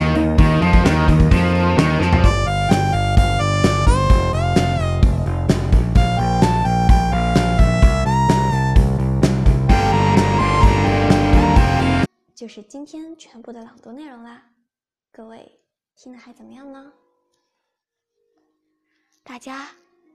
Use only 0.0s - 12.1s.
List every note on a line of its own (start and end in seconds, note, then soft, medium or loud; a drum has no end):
0.00 0.14 D#2 medium
0.00 0.15 D#3 loud
0.00 2.21 A#3 medium
0.00 2.20 D#4 medium
0.00 2.20 A#4 medium
0.00 2.21 D#5 medium
0.15 0.37 D#2 medium
0.15 0.34 D#3 medium
0.15 open hi-hat medium
0.38 0.60 D#2 loud
0.38 0.61 D#3 loud
0.38 kick loud
0.38 open hi-hat medium
0.61 0.83 F2 medium
0.61 0.84 F3 medium
0.61 open hi-hat medium
0.73 kick medium
0.85 1.06 D#2 medium
0.85 1.07 D#3 loud
0.85 snare medium
0.85 open hi-hat medium
1.08 1.30 D#2 medium
1.08 1.27 D#3 medium
1.08 kick medium
1.08 open hi-hat medium
1.20 kick medium
1.31 1.74 F2 medium
1.31 1.77 F3 loud
1.31 kick medium
1.31 open hi-hat medium
1.55 open hi-hat medium
1.77 1.99 D#2 medium
1.77 2.00 D#3 loud
1.77 snare loud
1.77 open hi-hat medium
2.00 2.22 F2 medium
2.00 2.23 F3 medium
2.00 snare medium
2.13 floor tom medium
2.24 2.46 G1 medium
2.24 2.49 D5 medium
2.24 kick medium
2.24 open hi-hat medium
2.46 2.69 G1 medium
2.46 2.72 F5 medium
2.46 open hi-hat soft
2.69 2.92 G1 medium
2.69 2.96 G5 medium
2.69 snare medium
2.69 open hi-hat medium
2.93 3.15 G1 medium
2.93 3.17 F5 medium
2.93 open hi-hat soft
3.17 3.39 G1 medium
3.17 3.43 F5 medium
3.17 kick loud
3.17 open hi-hat medium
3.40 3.62 G1 medium
3.40 3.86 D5 medium
3.40 open hi-hat soft
3.64 3.85 G1 medium
3.64 snare medium
3.64 open hi-hat medium
3.86 4.08 G1 medium
3.86 4.30 C5 medium
3.86 kick medium
3.86 open hi-hat soft
4.10 4.32 F1 medium
4.10 kick loud
4.10 open hi-hat medium
4.33 4.55 F1 medium
4.33 4.83 F5 medium
4.33 open hi-hat soft
4.56 4.78 F1 medium
4.56 snare medium
4.56 open hi-hat medium
4.79 5.01 F1 medium
4.79 4.99 D#5 medium
4.79 open hi-hat soft
5.03 5.25 F1 medium
5.03 kick loud
5.03 open hi-hat medium
5.26 5.48 F1 medium
5.26 open hi-hat soft
5.48 5.71 F1 medium
5.48 snare medium
5.48 open hi-hat medium
5.72 5.94 A#1 medium
5.72 kick medium
5.72 open hi-hat soft
5.95 6.18 A#1 medium
5.95 6.21 F5 medium
5.95 kick medium
5.95 open hi-hat medium
6.18 6.41 A#1 medium
6.18 6.44 G5 medium
6.18 open hi-hat soft
6.42 6.64 A#1 medium
6.42 6.67 A5 medium
6.42 snare medium
6.42 open hi-hat medium
6.65 6.87 A#1 medium
6.65 6.89 G5 medium
6.65 open hi-hat soft
6.89 7.11 A#1 medium
6.89 7.15 G5 medium
6.89 kick loud
6.89 open hi-hat medium
7.12 7.34 A#1 medium
7.12 7.61 F5 medium
7.12 open hi-hat soft
7.35 7.58 A#1 medium
7.35 snare medium
7.35 open hi-hat medium
7.59 7.81 A#1 medium
7.59 8.05 E5 medium
7.59 kick medium
7.59 open hi-hat soft
7.82 8.04 C2 medium
7.82 kick medium
7.82 open hi-hat medium
8.06 8.28 C2 medium
8.06 8.52 A#5 medium
8.06 open hi-hat soft
8.29 8.51 C2 medium
8.29 snare loud
8.29 open hi-hat medium
8.52 8.74 C2 medium
8.52 8.72 A5 medium
8.52 open hi-hat soft
8.76 8.98 C2 medium
8.76 kick medium
8.76 open hi-hat medium
8.99 9.21 C2 medium
8.99 open hi-hat soft
9.22 9.44 C2 medium
9.22 snare loud
9.22 open hi-hat medium
9.46 9.68 C2 medium
9.46 kick medium
9.46 open hi-hat soft
9.69 9.91 G1 medium
9.69 10.38 G2 medium
9.69 10.39 D3 loud
9.69 10.39 G3 loud
9.69 10.39 A#3 loud
9.69 10.38 D4 loud
9.69 9.94 G5 medium
9.69 kick loud
9.69 open hi-hat medium
9.92 10.15 G1 medium
9.92 10.16 A#5 medium
9.92 open hi-hat soft
10.16 10.38 G1 medium
10.16 10.41 A#5 medium
10.16 snare loud
10.16 open hi-hat medium
10.39 10.62 G1 medium
10.39 11.55 G2 medium
10.39 11.56 D3 medium
10.39 11.56 G3 medium
10.39 11.57 A#3 medium
10.39 11.55 D4 medium
10.39 10.65 C6 medium
10.39 open hi-hat soft
10.63 10.85 G1 medium
10.63 10.88 A#5 loud
10.63 kick medium
10.63 open hi-hat medium
10.86 11.08 G1 medium
10.86 11.09 G5 medium
10.86 open hi-hat soft
11.09 11.31 G1 medium
11.09 11.35 G5 medium
11.09 snare medium
11.09 open hi-hat medium
11.33 11.55 D#2 medium
11.33 11.59 A#5 medium
11.33 kick medium
11.33 open hi-hat soft
11.55 11.78 F1 medium
11.55 12.06 F2 medium
11.55 12.06 C3 loud
11.55 12.06 F3 medium
11.55 12.06 A#3 loud
11.55 12.06 C4 loud
11.55 11.83 G5 medium
11.55 kick loud
11.55 open hi-hat medium
11.80 12.02 F1 medium
11.80 12.04 F5 medium
11.80 open hi-hat soft
12.03 open hi-hat medium